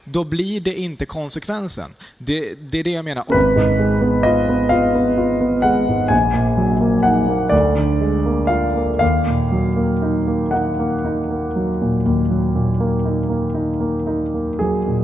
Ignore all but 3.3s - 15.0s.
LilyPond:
<<
  \new Staff \with { instrumentName = "Grand piano" } { \time 12/8 \key ees \minor \tempo 4. = 40 ces''4 ees''8 f''4 ges''8 aes''4 ges''8 d''4 f''8 | f''4. ges''1 aes'8 | }
  \new Staff \with { instrumentName = "Grand piano" } { \time 12/8 \key ees \minor aes,,16 aes,16 aes16 ces'16 f'16 ces'16 f'16 ces'16 f'16 ces'16 aes16 aes,16 bes,,16 bes,16 ges16 bes16 ees'16 bes16 d,16 d16 aes16 bes16 f'16 bes16 | ees,16 bes,16 ges16 bes16 ees'16 bes16 ees'16 bes16 ees'16 bes16 ges16 bes,16 ees,16 ges16 bes,16 bes16 ees'16 bes16 ees'16 bes16 ees'16 bes16 ges16 bes,16 | }
>>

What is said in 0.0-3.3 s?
Då blir det inte konsekvensen. Det, det är det jag menar.